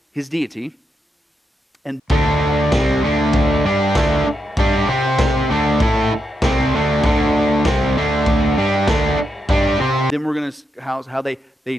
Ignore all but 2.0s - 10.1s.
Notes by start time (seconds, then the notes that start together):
2.10 D2 D3 A3 D4, kick, crash
2.72 C2 C3 G3 C4, kick, snare, crash
3.04 D2 D3 A3 D4
3.33 kick, crash
3.65 G2 G3 D4 G4
3.95 D2 D3 A3 D4, kick, snare, crash
4.27 muted fingered electric bass stroke, muted overdriven electric guitar stroke
4.57 G2 G3 D4 G4, kick, crash
4.88 C3 C4 G4 C5
5.19 kick, snare, crash
5.50 D2 D3 A3 D4
5.80 A2 A3 E4 A4, kick, crash
6.12 muted fingered electric bass stroke, muted overdriven electric guitar stroke
6.42 C2 C3 G3 C4, kick, snare, crash
6.74 D2 D3 A3 D4
7.04 D2 D3 A3 D4, kick, crash
7.65 C2 C3 G3 C4, kick, snare, crash
7.97 D2 D3 A3 D4
8.26 kick, crash
8.58 G2 G3 D4 G4
8.88 D2 D3 A3 D4, kick, snare, crash
9.19 muted overdriven electric guitar stroke, muted fingered electric bass stroke
9.49 G2 G3 D4 G4, kick, crash
9.80 C3 C4 G4 C5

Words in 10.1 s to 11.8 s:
then we're going to how, how they, they